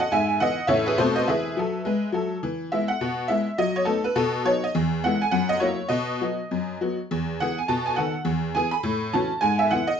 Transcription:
0.00 D#5 F#5
0.12 G#2 E5 G#5
0.40 E3 B3 E4 D#5 F#5
0.67 A2 E3 A3 C#4 C#5 E5
0.86 G#4 B4
0.98 B2 A3 C4 F#4 A4 C5
1.16 B4 D#5
1.28 E3 G#4 B4 E5
1.57 F#3 A4
1.85 G#3 B4
2.12 F#3 A4
2.43 E3
2.72 G#3 B3 E4 E5
2.88 F#5
3.01 B2
3.28 G#3 B3 E4 E5
3.58 F#3 D#5
3.76 C#5
3.85 A3 B3 D#4 A4
4.04 B4
4.16 B2 A4
4.45 F#3 B3 D#4 C#5
4.64 D#5
4.75 E2
5.04 G#3 B3 E4 F#5
5.22 G#5
5.31 F#2 F#5
5.49 D#5
5.60 F#3 A#3 E4 C#5
5.88 B2 D#5
6.21 F#3 B3 F#4
6.51 F#2
6.81 F#3 B3 F#4
7.11 E2
7.40 E3 B3 G#4 F#5
7.58 G#5
7.68 B2 A5
7.86 G#5
7.96 D#3 B3 A4 F#5
8.25 E2
8.55 E3 B3 G#4 G#5
8.71 B5
8.83 A2
9.13 E3 C#4 F#4 A5
9.41 G#2 G#5
9.59 E5
9.71 E3 B3 E4 F#5
9.87 D#5

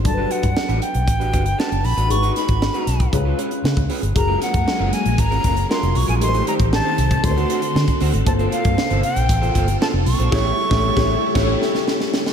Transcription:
0.04 G1 F#3 G3 D4 A4 A5, muted clean electric guitar stroke, kick, closed hi-hat
0.12 B4
0.17 G3 D4 F#4 B4
0.30 G3 D4 F#4 B4 F#5, closed hi-hat
0.43 G2, muted clean electric guitar stroke, kick, closed hi-hat
0.56 muted clean electric guitar stroke, snare
0.68 A1 G3 D4 F#4 B4, closed hi-hat
0.81 G5, muted clean electric guitar stroke, closed hi-hat
0.94 B1, muted clean electric guitar stroke, closed hi-hat
1.07 A1, muted clean electric guitar stroke, kick, closed hi-hat
1.20 G3 D4 F#4 B4, closed hi-hat
1.32 G1 G3 D4 F#4 B4, kick, closed hi-hat
1.45 muted clean electric guitar stroke, closed hi-hat
1.58 G3 D4 F#4 B4 A5, snare
1.71 F#1, muted clean electric guitar stroke, closed hi-hat
1.84 A#1 B5, muted clean electric guitar stroke, open hi-hat
1.97 A1 G3 D4 F#4 B4, closed hi-hat
2.09 G#1 G#3 D#4 F#4 B4 C#6, muted clean electric guitar stroke, closed hi-hat
2.23 G#3 D#4 F#4 B4, closed hi-hat
2.36 G#3 D#4 F#4 C#5 B5, snare, closed hi-hat
2.48 G#1, muted clean electric guitar stroke, kick, closed hi-hat
2.61 muted clean electric guitar stroke, snare
2.74 G#3 D#4 F#4 B4, closed hi-hat
2.87 B1, muted clean electric guitar stroke, snare, closed hi-hat
3.00 muted clean electric guitar stroke, kick, closed hi-hat
3.12 C#2 G#3 C#4 F4 B4, muted clean electric guitar stroke, kick, closed hi-hat
3.25 G#3 C#4 F4 B4
3.38 G#3 C#4 F4 B4, closed hi-hat
3.51 muted clean electric guitar stroke, closed hi-hat
3.64 C#3, muted clean electric guitar stroke, snare
3.77 C#2, muted clean electric guitar stroke, kick, closed hi-hat
3.89 G#3 C#4 F4 B4, open hi-hat
4.02 G1, muted clean electric guitar stroke, closed hi-hat
4.15 F#1 F#3 G#3 A#3 F#4 G#4 A#4 A#5, muted clean electric guitar stroke, kick, closed hi-hat
4.28 G#3 C#4 F4 A#4
4.41 G#3 C#4 F4 A#4 F#5, snare, closed hi-hat
4.54 F#2, muted clean electric guitar stroke, kick, closed hi-hat
4.67 muted clean electric guitar stroke, snare
4.79 F#1 G#3 C#4 F4 A#4
4.92 G#5, muted clean electric guitar stroke, snare, closed hi-hat
5.05 A#1, muted clean electric guitar stroke, closed hi-hat
5.18 G#1 A#5, muted clean electric guitar stroke, kick, closed hi-hat
5.31 G#3 C#4 F4 A#4, closed hi-hat
5.44 F#1 G#3 C#4 F4 A#4, kick, closed hi-hat
5.57 muted clean electric guitar stroke, closed hi-hat
5.69 G#3 C#4 F4 F#4 A#4 C6, snare
5.83 F1, muted clean electric guitar stroke, closed hi-hat
5.95 B1 C#6, muted clean electric guitar stroke, open hi-hat
6.08 A#1 G#3 C#4 F4 A#4 G#5, closed hi-hat
6.20 A1 D#3 A3 C4 D#4 G4 A4 A#4 C6, muted clean electric guitar stroke, closed hi-hat
6.28 C5
6.34 A3 D#4 G4 C5, closed hi-hat
6.47 A3 D#4 G4 D5 A#5, closed hi-hat
6.59 A1, kick, closed hi-hat
6.72 A5, muted clean electric guitar stroke, snare
6.85 A3 D#4 G4 C5
6.98 C2, muted clean electric guitar stroke, closed hi-hat
7.11 muted clean electric guitar stroke, kick, closed hi-hat
7.23 D2 D3 A3 D4 F#4 B4 C6, muted clean electric guitar stroke, kick, closed hi-hat
7.31 C5
7.37 A3 D4 F#4 C5, closed hi-hat
7.49 A3 D4 F#4 C5, closed hi-hat
7.62 muted clean electric guitar stroke, closed hi-hat
7.75 D3, muted clean electric guitar stroke, snare
7.88 muted clean electric guitar stroke, kick, closed hi-hat
8.00 D2 A3 D4 F#4 C5, open hi-hat
8.13 G#1, muted clean electric guitar stroke, closed hi-hat
8.25 G1 C3 A#3 F4 A4 C5 A5, muted clean electric guitar stroke, kick, closed hi-hat
8.39 A#3 F4 A4 C5, closed hi-hat
8.52 A#3 F4 A4 C5 F5, closed hi-hat
8.65 G2, muted clean electric guitar stroke, kick, closed hi-hat
8.78 muted clean electric guitar stroke, snare
8.90 G1 A#3 F4 A4 C5, closed hi-hat
9.03 G5, muted clean electric guitar stroke, closed hi-hat
9.16 A#1, muted clean electric guitar stroke, closed hi-hat
9.29 A1, muted clean electric guitar stroke, kick, closed hi-hat
9.41 A#3 F4 A4 C5, closed hi-hat
9.54 G1 A#3 F4 A4 C5, kick, closed hi-hat
9.68 muted clean electric guitar stroke, closed hi-hat
9.80 A#3 F4 A4 C5 A5, snare
9.93 F1, muted clean electric guitar stroke
10.06 B1 C#6, muted clean electric guitar stroke, open hi-hat
10.19 A#1 A#3 F4 A4 C5, closed hi-hat
10.31 A1 C#3 G3 A3 E4 G4 C#5, kick, snare, crash
10.69 A1 A3 E4 G4 C#5 E5, kick, snare
10.95 A1 A3 E4 G4 C#5, kick, snare
11.34 A1 A3 E4 G4 C#5, kick, snare, crash
11.62 snare
11.75 snare
11.88 snare
12.00 snare
12.14 snare
12.26 snare

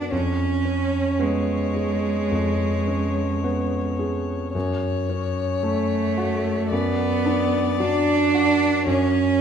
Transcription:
Already playing: B3 D4 F#4 D5
0.11 F2 C#4 C#5
0.65 C#4
1.19 G#3 B3
1.74 G#4
2.31 F2
2.87 C#4
3.44 B3
3.99 G#4
4.54 F#2 C#5
5.09 C#4
5.63 A3
6.18 F#4
6.71 F#2 B3 D5
7.26 D4
7.80 F#3 D4
8.34 F#4
8.87 F#2 C#4 C#5

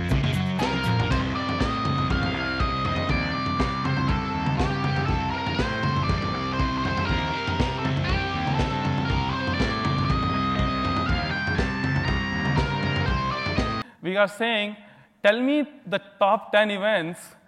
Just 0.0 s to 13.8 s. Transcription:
0.09 C2 C3, kick, mid tom, shaker
0.23 A#1 A#2, floor tom
0.33 F#2 F#3, shaker
0.46 shaker
0.59 C2 C3 A#4, snare, shaker
0.74 high tom
0.84 F2 F3, mid tom, shaker
0.98 A#1 A#2, floor tom
1.10 C2 C3 G3 C4 C5, kick, floor tom, crash
1.33 G3 C4 D5
1.49 floor tom
1.59 A2 C3 G3 C4 D#5, kick, snare
1.85 G3 C4, floor tom, mid tom
1.97 A1, floor tom
2.09 C3 G3 C4 F5, kick, floor tom
2.23 floor tom
2.34 C2
2.60 C3 G3 C4 D#5, kick
2.71 C2
2.85 G3 C4 D#5, floor tom
2.96 floor tom
3.08 D#2 C3 G3 C4 D5, kick, floor tom
3.33 G3 C4
3.46 floor tom
3.58 C3 G3 C4, kick, snare
3.83 G3 C4 C5, floor tom, mid tom
3.96 C2, floor tom
4.08 C3 G3 A4, kick, floor tom
4.12 C4
4.33 D#2
4.46 mid tom
4.57 C3 G3 G4, kick, snare, mid tom
4.61 C4
4.70 G2
4.83 G3 C4, floor tom, mid tom
4.96 floor tom
5.06 C2 C3 G3 A4, kick, floor tom
5.11 C4
5.30 C4 A#4
5.36 G3
5.47 floor tom
5.54 C5
5.58 A2 C3 G3 C4, kick, snare
5.83 G3 C4, floor tom, mid tom
5.96 A1, floor tom
6.04 D5
6.09 C3 G3 C4, kick, floor tom
6.22 floor tom
6.33 C2
6.53 C5
6.59 C3 G3 C4, kick
6.72 C2
6.78 C5
6.83 G3 C4, floor tom
6.97 floor tom
7.05 D#2 C3 A#4
7.09 G3 C4, kick, floor tom
7.33 G3 C4
7.47 floor tom
7.58 C3 G3 C4, kick, snare
7.79 C4 A4
7.85 G3, floor tom, mid tom
7.96 C2, floor tom
8.04 C3 G4
8.09 G3 C4, kick, floor tom
8.34 D#2
8.47 mid tom
8.54 C3 A4
8.59 G3 C4, kick, snare, mid tom
8.71 G2
8.82 G3 C4, floor tom, mid tom
8.98 floor tom
9.05 C3 G3 A#4
9.10 C2 C4, kick, floor tom
9.29 C5
9.34 G3 C4
9.47 floor tom
9.54 C3 D5
9.59 A2 G3 C4, kick, snare
9.83 G3 C4, floor tom, mid tom
9.96 A1, floor tom
10.05 C3 G3 D#5
10.09 C4, kick, floor tom
10.23 floor tom
10.33 C2
10.55 C3 G3 C4 D#5, kick
10.70 C2
10.83 G3 C4, floor tom
10.97 floor tom
11.06 D#2 C3 F5, kick, floor tom
11.10 G3 C4
11.31 C4 G5
11.36 G3
11.47 floor tom
11.55 C3 G3 A5, kick, snare
11.60 C4
11.82 G3 C4, floor tom, mid tom
11.95 C2, floor tom
12.05 C3 G3 A#5, kick, floor tom
12.09 C4
12.32 D#2
12.45 mid tom
12.56 C3 G3 A#4, kick, snare, mid tom
12.60 C4
12.68 G2
12.83 G3 C4, floor tom, mid tom
12.96 floor tom
13.06 C2 C3 G3 C4 C5, kick, floor tom
13.31 G3 C4 D5
13.46 floor tom
13.57 A2 C3 G3 C4 D#5, kick, snare

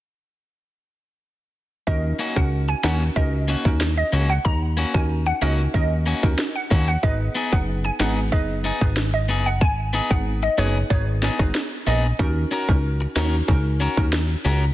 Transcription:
1.87 D#2 C#4 D#4 F#4 A#4 D#5, kick
2.19 A#3 C#4 F#4
2.36 C#2 C#4 D#4 F#4 A#4 F#5, kick
2.68 G#5, muted clean electric guitar stroke
2.83 D#2 A#3 C#4 D#4 F#4 A#4 F#5, snare
3.16 C#2 C#4 D#4 F#4 A#4 D#5, kick
3.48 A#3 C#4 F#4
3.65 D#2 C#4 D#4 F#4 A#4, kick
3.81 snare
3.98 D#5
4.12 C#2 A#3 C#4 F#4
4.30 F#5
4.45 D#2 A#5, kick
4.77 A#3 C#4 F#4
4.94 D#2 C#4 D#4 F#4 A#4 G#5, kick
5.26 F#5, muted clean electric guitar stroke
5.42 C#2 A#3 C#4 D#4 F#4 A#4 D#5
5.74 D#2 C#4 D#4 F#4 A#4 D#5, kick
6.06 A#3 C#4 F#4
6.23 D#2 C#4 D#4 F#4 A#4, kick
6.38 snare
6.56 F#5
6.70 D#2 A#3 C#4 F#4, kick
6.88 F#5
7.03 G#1 B3 D#4 G#4 B4 D#5, kick
7.35 B3 D#4 G#4
7.52 F#1 B3 D#4 G#4 B4 F#5, kick
7.85 G#5, muted clean electric guitar stroke
7.99 G#1 B3 D#4 G#4 B4 F#5, snare
8.32 F#1 B3 D#4 G#4 B4 D#5, kick
8.64 B3 D#4 G#4
8.81 G#1 B3 D#4 G#4 B4, kick
8.97 snare
9.14 D#5
9.29 F#1 B3 D#4 G#4
9.46 F#5
9.61 G#1 G#5, kick
9.93 B3 D#4 G#4
10.10 G#1 B3 D#4 G#4 B4 F#5, kick
10.43 D#5, muted clean electric guitar stroke
10.58 F#1 B3 D#4 G#4 B4 C#5
10.90 G#1 B3 D#4 G#4 B4 C#5, kick
11.22 B3 D#4 G#4, snare
11.39 G#1 B3 D#4 G#4 B4, kick, cross-stick
11.55 snare
11.87 A#1 B3 D#4 G#4 D#5
12.19 D#2 C#4 D#4 F#4 A#4, kick
12.51 C#4 F#4 A#4
12.68 C#2 C#4 D#4 F#4 A#4, kick
13.01 muted clean electric guitar stroke
13.16 D#2 C#4 D#4 F#4 A#4, snare
13.48 C#2 C#4 D#4 F#4 A#4, kick
13.80 C#4 F#4 A#4
13.97 D#2 C#4 D#4 F#4 A#4, kick
14.13 snare
14.45 C#2 C#4 F#4 A#4

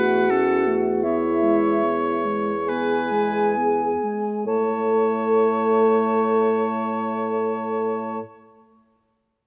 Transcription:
Already playing: E2 A3 F#4 B4 F#5
0.30 C#4 A4
0.67 A3
1.03 B3 E4 C#5 E5
1.43 G#3
1.84 B3
2.25 G#3
2.67 B3 G#4 B4 G#5
3.11 G#3
3.57 B3
4.04 G#3
4.46 A2 A3 A4 C#5 A5

